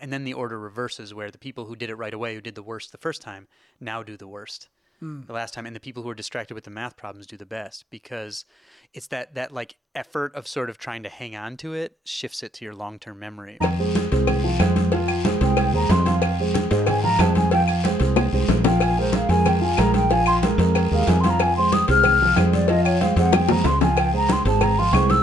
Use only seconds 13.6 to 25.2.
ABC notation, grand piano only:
X:1
M:4/4
L:1/8
Q:1/4=186
K:Fm
V:1 name="Grand piano"
z [A,Ac]2 [A,Ac]2 [F,Ff] [A,Ac]2 | [F,Ff]2 [A,Ac] [A,Ac]2 [A,Ac]2 [F,Ff]- | [F,Ff] [A,Ac]2 [A,Ac]2 [F,Ff] [A,Ac]2 | [F,Ff]2 [A,Ac] [A,Ac]2 [A,Ac]2 [F,Ff]- |
[F,Ff] [A,AB]2 [A,AB]2 [F,Ff] [A,AB]2 | [F,Ff]2 [A,AB] [A,AB]2 [A,AB]2 [F,Ff]- | [F,Ff] [A,Ac]2 [A,Ac]2 [F,Ff] [A,Ac]2 | [F,Ff]2 [A,Ac] [A,Ac]2 [A,Ac]2 [F,Ff]- |
[F,Ff] [A,Ac]2 [A,Ac]2 [F,Ff] [A,Ac]2 |]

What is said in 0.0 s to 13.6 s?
And then the order reverses where the people who did it right away, who did the worst the first time, now do the worst hmm. the last time. And the people who are distracted with the math problems do the best because it's that, that like effort of sort of trying to hang on to it shifts it to your long term memory.